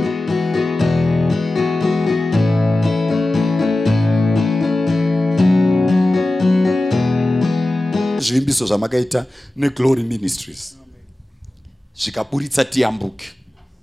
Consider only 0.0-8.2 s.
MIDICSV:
0, 0, Header, 1, 2, 480
1, 0, Start_track
1, 0, Key_signature, 4, "major"
1, 0, Tempo, 509771
1, 751, Time_signature, 3, 2, 24, 8
1, 7715, End_track
2, 0, Start_track
2, 0, Title_t, "Steel-string acoustic guitar"
2, 0, Program_c, 0, 25
2, 24, Note_on_c, 0, 66, 49
2, 35, Note_on_c, 0, 59, 45
2, 44, Note_on_c, 0, 56, 46
2, 55, Note_on_c, 0, 52, 45
2, 248, Note_off_c, 0, 52, 0
2, 259, Note_off_c, 0, 56, 0
2, 260, Note_on_c, 0, 52, 60
2, 268, Note_off_c, 0, 66, 0
2, 269, Note_off_c, 0, 59, 0
2, 270, Note_on_c, 0, 56, 57
2, 281, Note_on_c, 0, 59, 64
2, 288, Note_on_c, 0, 66, 62
2, 494, Note_off_c, 0, 66, 0
2, 505, Note_off_c, 0, 59, 0
2, 505, Note_on_c, 0, 66, 54
2, 506, Note_off_c, 0, 52, 0
2, 511, Note_off_c, 0, 56, 0
2, 516, Note_on_c, 0, 59, 48
2, 523, Note_on_c, 0, 56, 46
2, 534, Note_on_c, 0, 52, 42
2, 746, Note_off_c, 0, 52, 0
2, 747, Note_on_c, 0, 40, 69
2, 748, Note_off_c, 0, 56, 0
2, 748, Note_off_c, 0, 66, 0
2, 750, Note_off_c, 0, 59, 0
2, 753, Note_on_c, 0, 47, 68
2, 758, Note_on_c, 0, 52, 76
2, 760, Note_on_c, 0, 56, 71
2, 761, Note_on_c, 0, 59, 80
2, 769, Note_on_c, 0, 66, 71
2, 1218, Note_off_c, 0, 52, 0
2, 1222, Note_on_c, 0, 52, 61
2, 1223, Note_off_c, 0, 56, 0
2, 1229, Note_off_c, 0, 40, 0
2, 1231, Note_off_c, 0, 59, 0
2, 1232, Note_off_c, 0, 47, 0
2, 1234, Note_on_c, 0, 56, 59
2, 1240, Note_off_c, 0, 66, 0
2, 1243, Note_on_c, 0, 59, 69
2, 1253, Note_on_c, 0, 66, 64
2, 1452, Note_off_c, 0, 66, 0
2, 1464, Note_on_c, 0, 66, 50
2, 1465, Note_off_c, 0, 59, 0
2, 1467, Note_off_c, 0, 52, 0
2, 1473, Note_off_c, 0, 56, 0
2, 1476, Note_on_c, 0, 59, 46
2, 1486, Note_on_c, 0, 56, 43
2, 1493, Note_on_c, 0, 52, 37
2, 1688, Note_off_c, 0, 52, 0
2, 1699, Note_on_c, 0, 52, 57
2, 1703, Note_off_c, 0, 56, 0
2, 1707, Note_off_c, 0, 66, 0
2, 1711, Note_off_c, 0, 59, 0
2, 1715, Note_on_c, 0, 56, 60
2, 1722, Note_on_c, 0, 59, 59
2, 1729, Note_on_c, 0, 66, 63
2, 1932, Note_off_c, 0, 66, 0
2, 1943, Note_on_c, 0, 66, 49
2, 1945, Note_off_c, 0, 52, 0
2, 1945, Note_off_c, 0, 59, 0
2, 1953, Note_off_c, 0, 56, 0
2, 1956, Note_on_c, 0, 59, 47
2, 1965, Note_on_c, 0, 56, 43
2, 1974, Note_on_c, 0, 52, 39
2, 2181, Note_off_c, 0, 52, 0
2, 2187, Note_off_c, 0, 66, 0
2, 2187, Note_on_c, 0, 45, 64
2, 2192, Note_on_c, 0, 52, 68
2, 2194, Note_off_c, 0, 59, 0
2, 2196, Note_off_c, 0, 56, 0
2, 2200, Note_on_c, 0, 57, 72
2, 2202, Note_on_c, 0, 61, 77
2, 2207, Note_on_c, 0, 64, 76
2, 2648, Note_off_c, 0, 52, 0
2, 2659, Note_off_c, 0, 57, 0
2, 2660, Note_on_c, 0, 52, 64
2, 2669, Note_off_c, 0, 45, 0
2, 2670, Note_on_c, 0, 57, 59
2, 2674, Note_off_c, 0, 61, 0
2, 2674, Note_off_c, 0, 64, 0
2, 2678, Note_on_c, 0, 61, 69
2, 2686, Note_on_c, 0, 64, 70
2, 2892, Note_off_c, 0, 64, 0
2, 2903, Note_on_c, 0, 64, 49
2, 2905, Note_off_c, 0, 52, 0
2, 2907, Note_off_c, 0, 61, 0
2, 2911, Note_off_c, 0, 57, 0
2, 2918, Note_on_c, 0, 61, 43
2, 2930, Note_on_c, 0, 57, 43
2, 3143, Note_off_c, 0, 57, 0
2, 3144, Note_on_c, 0, 52, 59
2, 3147, Note_off_c, 0, 64, 0
2, 3154, Note_on_c, 0, 57, 64
2, 3155, Note_off_c, 0, 61, 0
2, 3165, Note_on_c, 0, 61, 61
2, 3172, Note_on_c, 0, 64, 67
2, 3370, Note_off_c, 0, 64, 0
2, 3381, Note_on_c, 0, 64, 56
2, 3384, Note_off_c, 0, 61, 0
2, 3387, Note_off_c, 0, 52, 0
2, 3393, Note_off_c, 0, 57, 0
2, 3395, Note_on_c, 0, 61, 47
2, 3409, Note_on_c, 0, 57, 45
2, 3626, Note_off_c, 0, 64, 0
2, 3628, Note_off_c, 0, 57, 0
2, 3628, Note_on_c, 0, 45, 70
2, 3633, Note_off_c, 0, 61, 0
2, 3634, Note_on_c, 0, 52, 71
2, 3640, Note_on_c, 0, 57, 74
2, 3644, Note_on_c, 0, 61, 76
2, 3649, Note_on_c, 0, 64, 75
2, 4090, Note_off_c, 0, 52, 0
2, 4100, Note_off_c, 0, 57, 0
2, 4101, Note_on_c, 0, 52, 61
2, 4109, Note_off_c, 0, 45, 0
2, 4112, Note_on_c, 0, 57, 65
2, 4116, Note_off_c, 0, 61, 0
2, 4119, Note_on_c, 0, 61, 59
2, 4120, Note_off_c, 0, 64, 0
2, 4132, Note_on_c, 0, 64, 63
2, 4327, Note_off_c, 0, 64, 0
2, 4338, Note_on_c, 0, 64, 49
2, 4345, Note_off_c, 0, 61, 0
2, 4346, Note_off_c, 0, 52, 0
2, 4351, Note_off_c, 0, 57, 0
2, 4357, Note_on_c, 0, 61, 44
2, 4371, Note_on_c, 0, 57, 39
2, 4582, Note_off_c, 0, 57, 0
2, 4583, Note_on_c, 0, 52, 62
2, 4584, Note_off_c, 0, 64, 0
2, 4589, Note_off_c, 0, 61, 0
2, 4593, Note_on_c, 0, 57, 66
2, 4600, Note_on_c, 0, 61, 63
2, 4612, Note_on_c, 0, 64, 66
2, 5061, Note_on_c, 0, 47, 68
2, 5065, Note_off_c, 0, 52, 0
2, 5067, Note_off_c, 0, 57, 0
2, 5068, Note_off_c, 0, 61, 0
2, 5069, Note_on_c, 0, 54, 74
2, 5071, Note_on_c, 0, 59, 75
2, 5079, Note_on_c, 0, 61, 82
2, 5080, Note_off_c, 0, 64, 0
2, 5084, Note_on_c, 0, 66, 74
2, 5524, Note_off_c, 0, 54, 0
2, 5535, Note_on_c, 0, 54, 62
2, 5544, Note_off_c, 0, 59, 0
2, 5545, Note_off_c, 0, 47, 0
2, 5547, Note_off_c, 0, 61, 0
2, 5548, Note_on_c, 0, 59, 66
2, 5557, Note_off_c, 0, 66, 0
2, 5558, Note_on_c, 0, 61, 68
2, 5568, Note_on_c, 0, 66, 65
2, 5766, Note_off_c, 0, 66, 0
2, 5777, Note_on_c, 0, 66, 51
2, 5783, Note_off_c, 0, 54, 0
2, 5786, Note_off_c, 0, 61, 0
2, 5789, Note_off_c, 0, 59, 0
2, 5797, Note_on_c, 0, 61, 46
2, 5808, Note_on_c, 0, 59, 38
2, 6020, Note_off_c, 0, 59, 0
2, 6023, Note_off_c, 0, 66, 0
2, 6023, Note_on_c, 0, 54, 56
2, 6031, Note_off_c, 0, 61, 0
2, 6032, Note_on_c, 0, 59, 58
2, 6042, Note_on_c, 0, 61, 62
2, 6049, Note_on_c, 0, 66, 67
2, 6247, Note_off_c, 0, 66, 0
2, 6258, Note_on_c, 0, 66, 48
2, 6265, Note_off_c, 0, 61, 0
2, 6266, Note_off_c, 0, 54, 0
2, 6271, Note_off_c, 0, 59, 0
2, 6277, Note_on_c, 0, 61, 46
2, 6286, Note_on_c, 0, 59, 40
2, 6502, Note_on_c, 0, 40, 74
2, 6504, Note_off_c, 0, 66, 0
2, 6505, Note_off_c, 0, 59, 0
2, 6506, Note_on_c, 0, 47, 72
2, 6510, Note_on_c, 0, 52, 76
2, 6512, Note_off_c, 0, 61, 0
2, 6514, Note_on_c, 0, 56, 74
2, 6516, Note_on_c, 0, 59, 81
2, 6520, Note_on_c, 0, 68, 70
2, 6967, Note_off_c, 0, 52, 0
2, 6978, Note_on_c, 0, 52, 57
2, 6981, Note_off_c, 0, 56, 0
2, 6985, Note_off_c, 0, 40, 0
2, 6987, Note_off_c, 0, 47, 0
2, 6990, Note_off_c, 0, 59, 0
2, 6992, Note_on_c, 0, 56, 65
2, 6994, Note_off_c, 0, 68, 0
2, 7001, Note_on_c, 0, 59, 65
2, 7009, Note_on_c, 0, 68, 68
2, 7451, Note_off_c, 0, 52, 0
2, 7461, Note_off_c, 0, 56, 0
2, 7462, Note_on_c, 0, 52, 56
2, 7471, Note_off_c, 0, 59, 0
2, 7472, Note_on_c, 0, 56, 62
2, 7478, Note_off_c, 0, 68, 0
2, 7482, Note_on_c, 0, 59, 60
2, 7493, Note_on_c, 0, 68, 58
2, 7690, Note_off_c, 0, 68, 0
2, 7705, Note_off_c, 0, 52, 0
2, 7705, Note_off_c, 0, 59, 0
2, 7710, Note_off_c, 0, 56, 0
2, 7715, End_track
0, 0, End_of_file